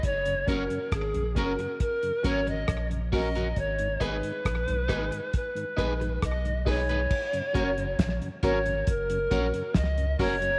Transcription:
<<
  \new Staff \with { instrumentName = "Pan flute" } { \time 4/4 \key fis \major \tempo 4 = 68 cis''8 ais'8 gis'8 ais'8 ais'8 cis''16 dis''8 r16 dis''8 | cis''8 b'4. b'4 dis''8 cis''8~ | cis''4. cis''8 ais'4 dis''8 cis''8 | }
  \new Staff \with { instrumentName = "Upright piano" } { \time 4/4 \key fis \major r8 <cis' fis' ais'>16 r8. <cis' fis' ais'>16 r8. <cis' fis' ais'>16 r8. <cis' fis' ais'>16 r16 | r8 <dis' gis' b'>16 r8. <dis' gis' b'>16 r8. <dis' gis' b'>16 <gis' b'>16 r8 <dis' gis' b'>16 r16 | r8 <fis' ais' cis''>16 r8. <fis' ais' cis''>16 r8. <fis' ais' cis''>16 r8. <fis' ais' cis''>16 <ais' cis''>16 | }
  \new Staff \with { instrumentName = "Clean electric guitar" } { \time 4/4 \key fis \major r8 <cis' fis' ais'>16 r8. <cis' fis' ais'>16 r8. <cis' fis' ais'>16 r8. <cis' fis' ais'>16 <cis' fis' ais'>16 | r8 <dis' gis' b'>16 r8. <dis' gis' b'>16 r8. <dis' gis' b'>16 r8. <dis' gis' b'>16 <dis' gis' b'>16 | r8 <cis' fis' ais'>16 r8. <cis' fis' ais'>16 r8. <cis' fis' ais'>16 r8. <cis' fis' ais'>16 r16 | }
  \new Staff \with { instrumentName = "Tonewheel organ" } { \clef bass \time 4/4 \key fis \major << { r8 <fis ais cis'>8 r8 <fis ais cis'>8 r8 <fis ais cis'>8 r8 <fis ais cis'>8 | r8 <gis b dis'>8 r8 <gis b dis'>8 r8 <gis b dis'>8 r8 <gis b dis'>8 | r8 <fis ais cis'>8 r8 <fis ais cis'>8 r8 <fis ais cis'>8 r8 <fis ais cis'>8 | } \\ { r16 <fis, cis>16 r16 <fis, cis>16 r16 <fis, cis>16 r16 <fis, cis>16 r16 <fis, cis>16 r16 <fis, cis>16 r16 <fis, cis>16 r16 <fis, cis>16 | r16 <gis, dis>16 r16 <gis, dis>16 r16 <gis, dis>16 r16 <gis, dis>16 r16 <gis, dis>16 r16 <gis, dis>16 r16 <gis, dis>16 r16 <gis, dis>16 | r16 <fis, cis>16 r16 <fis, cis>16 r16 <fis, cis>16 r16 <fis, cis>16 r16 <fis, cis>16 r16 <fis, cis>16 r16 <fis, cis>16 r16 <fis, cis>16 | } >> }
  \new Staff \with { instrumentName = "Sub bass" } { \clef bass \time 4/4 \key fis \major fis,,8 fis,,16 r16 gis,,16 ais,,16 fis,,16 r8. gis,,8 ais,,4 | gis,,8 gis,,16 r16 ais,,16 b,,16 gis,,16 r8. ais,,8 b,,4 | r8 fis,,8 ais,,16 r16 gis,,8 fis,,8 ais,,16 r16 cis,8 fis,,8 | }
  \new DrumStaff \with { instrumentName = "Drums" } \drummode { \time 4/4 <hh bd>16 hh16 <hh bd>16 hh16 <hh bd ss>16 hh16 <hh bd>16 hh16 <hh bd>16 hh16 <hh bd>16 hh16 <hh bd ss>16 hh16 <hho bd>16 hh16 | <hh bd>16 hh16 <hh bd>16 hh16 <hh bd ss>16 hh16 <hh bd ss>16 hh16 <hh bd>16 hh16 <hh bd>16 hh16 <hh bd ss>16 hh16 <hho bd>16 hh16 | <cymc bd>16 hh16 <hh bd>16 hh16 <hh bd sn>16 hh16 <hh bd>16 hh16 <hh bd>16 hh16 <hh bd>16 hh16 <hh bd sn>16 hh16 <hho bd>16 hh16 | }
>>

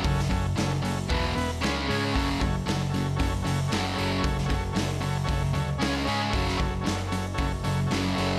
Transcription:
<<
  \new Staff \with { instrumentName = "Transistor combo organ" } { \time 4/4 \key fis \minor \tempo 4 = 114 <cis' fis' a'>8 <cis' fis' a'>8 <cis' fis' a'>8 <cis' fis' a'>8 <b e' b'>8 <b e' b'>8 <cis' gis' cis''>8 <cis' gis' cis''>8 | <fis' a' cis''>8 <fis' a' cis''>8 <fis' a' cis''>8 <fis' a' cis''>8 <fis' a' cis''>8 <fis' a' cis''>8 <fis' a' cis''>8 <fis' a' cis''>8 | <fis' a' cis''>8 <fis' a' cis''>8 <fis' a' cis''>8 <fis' a' cis''>8 <fis' a' cis''>8 <fis' a' cis''>8 <cis' gis' cis''>8 <cis' gis' cis''>8 | <fis' a' cis''>8 <fis' a' cis''>8 <fis' a' cis''>8 <fis' a' cis''>8 <fis' a' cis''>8 <fis' a' cis''>8 <fis' a' cis''>8 <fis' a' cis''>8 | }
  \new Staff \with { instrumentName = "Distorted electric guitar" } { \clef bass \time 4/4 \key fis \minor <fis, cis>8 <fis, cis>8 <fis, cis>8 <fis, cis>8 <e, b, e>8 <e, b,>8 <cis gis cis'>8 <cis gis cis'>8 | <fis, cis fis>8 <fis, cis>8 <fis, cis>8 <fis, cis>8 <fis, cis>8 <fis, cis>8 <fis, cis fis>8 <fis, cis fis>8 | <fis, cis>8 <fis, cis>8 <fis, cis>8 <fis, cis>8 <fis, cis>8 <fis, cis>8 <cis gis cis'>8 <cis gis cis'>8 | <fis, cis fis>8 <fis, cis>8 <fis, cis>8 <fis, cis>8 <fis, cis>8 <fis, cis>8 <fis, cis fis>8 <fis, cis fis>8 | }
  \new Staff \with { instrumentName = "Fingered electric bass" } { \clef bass \time 4/4 \key fis \minor fis,,8 fis,,8 fis,,4 e,,8 e,,8 cis,8 gis,8 | fis,,8 fis,,8 fis,,4 fis,,8 fis,,8 fis,,8 fis,,8 | fis,,8 fis,,8 fis,,4 fis,,8 d,8 cis,8 gis,8 | fis,,8 fis,,8 fis,,4 fis,,8 fis,,8 fis,,8 fis,,8 | }
  \new DrumStaff \with { instrumentName = "Drums" } \drummode { \time 4/4 <hho bd>16 sn16 <hho bd>8 <hho sn>8 hho8 <hho bd>8 hho8 <hho sn>8 hho8 | <hho bd>8 <hho bd>8 <hho sn>8 hho8 <hho bd>8 hho8 <hho sn>8 hho8 | <hho bd>16 sn16 <hho bd>8 <hho sn>8 hho8 <hho bd>8 hho8 <hho sn>8 hho8 | <hho bd>16 sn16 <hho bd>8 <hho sn>8 hho8 <hho bd>8 hho8 <hho sn>8 hho8 | }
>>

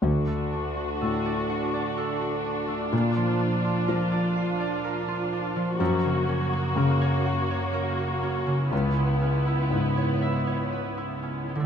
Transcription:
<<
  \new Staff \with { instrumentName = "Harp" } { \time 3/4 \key d \lydian \tempo 4 = 62 d16 a16 d'16 fis'16 a'16 d''16 fis''16 d''16 a'16 fis'16 d'16 a16 | bes,16 f16 d'16 f'16 bes'16 d''16 f''16 d''16 bes'16 f'16 d'16 f16 | fis,16 cis16 cis'16 fis'16 ais'16 cis''16 fis''16 cis''16 ais'16 fis'16 cis'16 cis16 | cis16 gis16 cis'16 e'16 b'16 cis''16 e''16 cis''16 b'16 e'16 cis'16 gis16 | }
  \new Staff \with { instrumentName = "Viola section" } { \time 3/4 \key d \lydian << { fis'2. | f'2. | fis'2. | e'2. | } \\ { d'2.~ | d'2. | ais2. | b2. | } >> }
  \new Staff \with { instrumentName = "Grand piano" } { \clef bass \time 3/4 \key d \lydian d,4 a,2 | bes,4 f2 | fis,4 cis2 | cis,4 gis,2 | }
>>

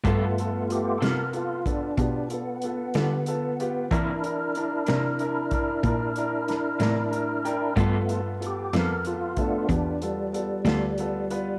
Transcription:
<<
  \new Staff \with { instrumentName = "Grand piano" } { \time 12/8 \key g \mixolydian \tempo 4. = 62 <b f' a'>8 <b f' a'>8 <b f' a'>8 <b f' a'>8 <b f' a'>8 <b f' a'>8 <b f' g'>8 <b f' a'>8 <b f' a'>8 <b f' g'>8 <b f' a'>8 <b f' g'>8 | <d' e' bes'>8 <d' e' bes'>8 <d' e' bes'>8 <d' e' bes'>8 <d' e' bes'>8 <d' e' bes'>8 <d' e' bes'>8 <d' e' bes'>8 <d' e' bes'>8 <d' e' bes'>8 <d' e' bes' e''>8 <d' e' bes' g''>8 | <b f' a'>8 <b f' a'>8 <b f' a'>8 <b f' a'>8 <b f' a'>8 <b f' a'>8 <b f' g'>8 <b f' a'>8 <b f' a'>8 <b f' a'>8 <b f' a'>8 <b f' b'>8 | }
  \new Staff \with { instrumentName = "Tonewheel organ" } { \time 12/8 \key g \mixolydian << { r4 g'8 <a' bes'>8 f'8 d'4 b2~ b8 | r1. | r4 g'8 <a' bes'>8 f'8 d'4 g2~ g8 | } \\ { <a b f'>4. r1 r8 | <d' e' bes'>1. | <a b f'>8 r2 <a b f'>8 r2. | } >> }
  \new Staff \with { instrumentName = "Clean electric guitar" } { \time 12/8 \key g \mixolydian <g b f' a'>8 r4 <g b f' a'>8 r2 r8 <g b f' a'>8 r4 | <c e bes d'>8 r4 <c e bes d'>8 r2 r8 <c e bes d'>8 r4 | <g b f' a'>8 r4 <g b f' a'>8 r2 r8 <g b f' a'>8 r4 | }
  \new Staff \with { instrumentName = "Cello" } { \clef bass \time 12/8 \key g \mixolydian g,4. c4. b,4. d4. | e4. c4. bes,4. a,4. | g,4. f,4. e,4. d,4. | }
  \new DrumStaff \with { instrumentName = "Drums" } \drummode { \time 12/8 <hh bd>8 hh8 hh8 <hh sn>8 hh8 <hh bd>8 <hh bd>8 hh8 hh8 <hh sn>8 hh8 hh8 | <hh bd>8 hh8 hh8 <hh sn>8 hh8 <hh bd>8 <hh bd>8 hh8 <hh sn>8 <hh sn>8 hh8 hh8 | <hh bd>8 hh8 hh8 <hh sn>8 hh8 <hh bd>8 <hh bd>8 hh8 hh8 <hh sn>8 hh8 hh8 | }
>>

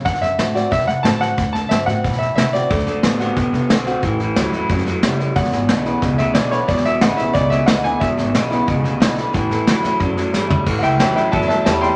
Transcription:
<<
  \new Staff \with { instrumentName = "Upright piano" } { \time 4/4 \key a \mixolydian \tempo 4 = 181 fis''8 e''4 d''8 e''8 fis''8 a''8 fis''8~ | fis''8 a''8 e''8 fis''4 e''8 e''8 d''8~ | d''2.~ d''8 r8 | r1 |
fis''2~ fis''8 e''8 d''8 cis''8 | d''8 e''8 fis''8 e''8 d''8 e''8 fis''8 gis''8 | e''2 r2 | r1 |
r8 <e'' fis'' g''>8 <e'' g''>8 <e'' g''>8 <e'' a''>8 <e'' a''>8 <e'' a''>8 <g'' c'''>8 | }
  \new Staff \with { instrumentName = "Steel-string acoustic guitar" } { \time 4/4 \key a \mixolydian << { r4 <d a c' fis'>8 <c' fis'>8 r4 <d a c' fis'>4 | r4 <d a c' fis'>8 <c' fis'>8 r4 <d a c' fis'>8 <c' fis'>8 | r4 <d a c' fis'>8 <c' fis'>8 r4 <d a c' fis'>8 <c' fis'>8 | r4 <e g cis' e'>8 <cis' e'>8 r2 |
r4 <d gis b e'>8 <b e'>8 r4 <d gis b e'>8 <b e'>8 | r4 <d gis b e'>8 <b e'>8 r4 <d gis b e'>8 <b e'>8 | r4 <d gis b e'>8 <b e'>8 r4 <d gis b e'>8 <b e'>8 | r4 <e g cis' e'>8 <cis' e'>8 r4 <e g cis' e'>8 <cis' e'>8 |
r4 <e g cis' e'>8 <cis' e'>8 r4 <e g cis' e'>8 <cis' e'>8 | } \\ { d2 a,2 | d2 a,2 | d2 a,2 | a,2 g,4 fis,4 |
e,2 b,2 | e,2 b,2 | e,2 b,2 | a,2 e,2 |
a,2 e,2 | } >> }
  \new Staff \with { instrumentName = "Clean electric guitar" } { \clef bass \time 4/4 \key a \mixolydian r1 | r1 | <d a>8 <d a>8 <d b>8 <d b>8 <d b>8 <d b>8 <d c'>8 <d c'>8 | <a, e>8 <a, e>8 <a, fis>8 <a, fis>8 <a, fis>8 <a, fis>8 <a, g>8 <a, g>8 |
<e, b,>8 <e, b,>8 <e, cis>8 <e, cis>8 <e, cis>8 <e, cis>8 <e, d>8 <e, d>8 | <e, b,>8 <e, b,>8 <e, cis>8 <e, cis>8 <e, cis>8 <e, cis>8 <e, d>8 <e, d>8 | <e, b,>8 <e, b,>8 <e, cis>8 <e, cis>8 <e, cis>8 <e, cis>8 <e, d>8 <e, d>8 | <a, e>8 <a, e>8 <a, fis>8 <a, fis>8 <a, fis>8 <a, fis>8 <a, g>8 <a, g>8 |
<a, e>8 <a, e>8 <a, fis>8 <a, fis>8 <a, fis>8 <a, fis>8 <a, g>8 <a, g>8 | }
  \new Staff \with { instrumentName = "Upright bass" } { \clef bass \time 4/4 \key a \mixolydian d,8 fis,8 a,4 b,8 c8 a,4 | d,4 g,8 a,8 b,4 c4 | d,8 fis,8 a,4 b,8 c8 b,,4 | a,,4 d,8 e,8 fis,4 fis,,4 |
e,,8 gis,,8 b,,4 cis,8 d,8 b,,4 | e,,4 a,,8 b,,8 cis,4 d,4 | e,,8 gis,,8 b,,4 cis,8 d,8 b,,4 | a,,4 d,8 e,8 fis,4 g,4 |
a,,8 cis,8 e,4 fis,8 g,8 e,4 | }
  \new DrumStaff \with { instrumentName = "Drums" } \drummode { \time 4/4 <bd sn>16 sn16 sn8 <hhp sn>8 sn8 <bd sn>16 sn16 sn8 <hhp sn>8 sn8 | <bd sn>8 sn8 <hhp sn>8 sn8 <bd sn>16 sn16 sn8 <hhp sn>8 sn8 | <bd sn>16 sn16 sn8 <hhp sn>8 sn8 <bd sn>8 sn8 <hhp sn>8 sn8 | <bd sn>8 sn8 <hhp sn>8 sn8 <bd sn>16 sn16 sn8 <hhp sn>8 sn8 |
<bd sn>16 sn16 sn8 <hhp sn>8 sn8 <bd sn>8 sn8 <hhp sn>8 sn8 | <bd sn>16 sn16 sn8 <hhp sn>8 sn8 <bd sn>8 sn8 <hhp sn>8 sn8 | <bd sn>8 sn8 <hhp sn>8 sn8 <bd sn>8 sn8 <hhp sn>8 sn8 | <bd sn>8 sn8 <hhp sn>8 sn8 <bd sn>8 sn8 <hhp sn>8 tomfh8 |
<cymc bd sn>8 sn8 <hhp sn>8 sn8 <bd sn>16 sn16 sn8 <hhp sn>8 sn8 | }
>>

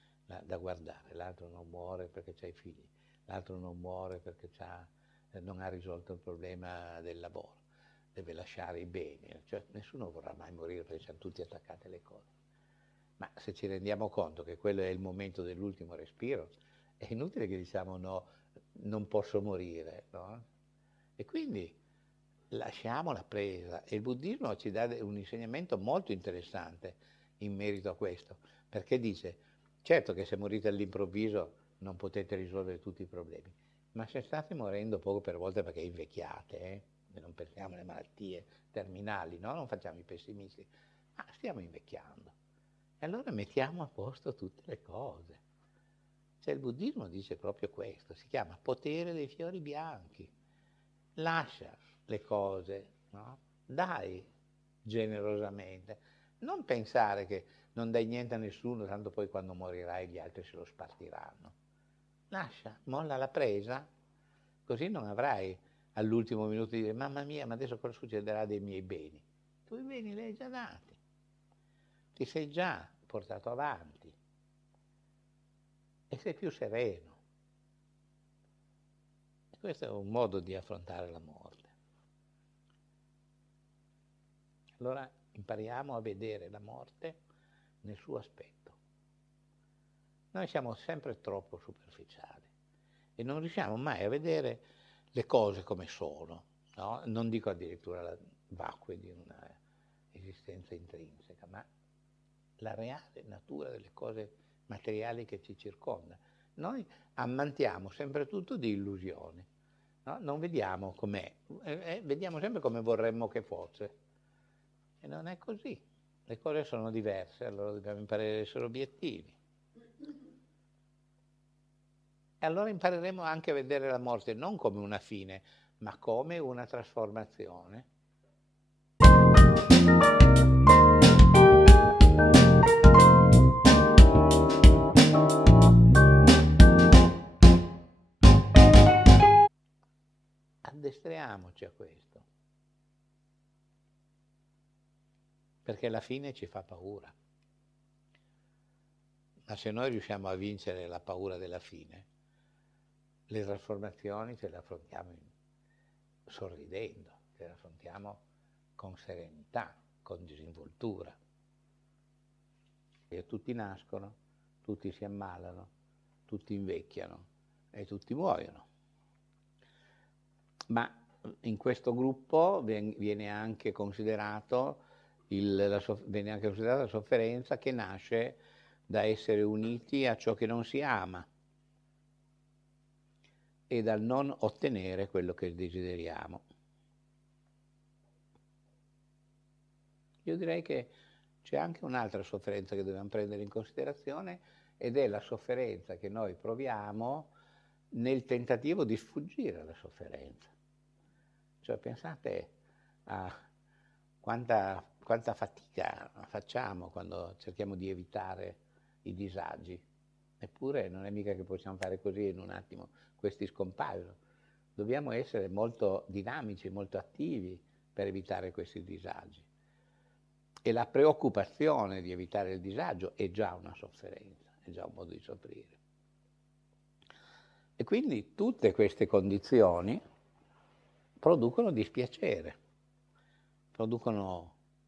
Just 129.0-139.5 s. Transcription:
<<
  \new Staff \with { instrumentName = "Grand piano" } { \time 4/4 \key ees \major \tempo 4 = 92 c'''8 ees'''4 d'''4 c'''4 g''8 | aes''4 r8 bes''8 c'''4. r8 | r1 | r2 r8 ees''8 ges''8 aes''8 | }
  \new Staff \with { instrumentName = "Hollow-body jazz guitar" } { \time 4/4 \key ees \major c''8 ees''4 d''4 c''4 g'8 | aes'4 r8 bes'8 c''4. r8 | r1 | r2 r8 ees'8 ges'8 aes'8 | }
  \new Staff \with { instrumentName = "Tonewheel organ" } { \clef bass \time 4/4 \key ees \major <ees aes bes g'>8. r8 <ees aes bes bes'>8. r8 <ees aes bes bes'>8. r16 <ees aes bes g'>8~ | <ees aes bes g'>16 r8 <ees aes bes g'>8. r16 <ees aes bes f'>8. r8 <ees aes bes g'>8 <ees g des' fes'>8~ | <ees g des' fes'>4 r16 <ees g des' fes'>8. r8 <ees g des' g'>8. r16 <ees aes bes g'>8 | <f aes c'>16 r8 <f aes c'>16 r4 <ges aes c'>16 r16 <ges aes c'>16 <ges aes c'>16 r16 <ges aes c'>16 r8 | }
  \new Staff \with { instrumentName = "Fretless electric bass" } { \clef bass \time 4/4 \key ees \major f,,8 f,,16 r16 f,8 r16 c,8. ees,8 f,,8. ees,16 | r8 ees,8 f,,8 r16 f,,8. c,16 r16 d,16 r8 ees,16~ | ees,16 r16 ees,16 r16 ees8 r16 bes,,8. des,8 ees,8 f,8 | f,16 r8 f,16 r4 aes,,16 r16 aes,,16 aes,,16 r16 aes,,16 r8 | }
  \new DrumStaff \with { instrumentName = "Drums" } \drummode { \time 4/4 <hh bd>8 <hh bd>16 sn16 <hh sn>8 hh16 bd16 hh8 <hh sn>8 <hh sn>16 bd16 hh8 | <hh bd>8 <hh bd>8 <hh sn>8 hh16 bd16 hh8 hh8 <hh sn>8 <hh bd>8 | hh16 sn16 <hh bd>8 <hh sn>8 hh16 bd16 hh8 hh8 <hh sn>8 <hh bd>16 sn16 | <bd sn>8. <bd sn>16 r4 <bd sn>8 <bd sn>16 <bd sn>16 r16 <bd sn>8. | }
>>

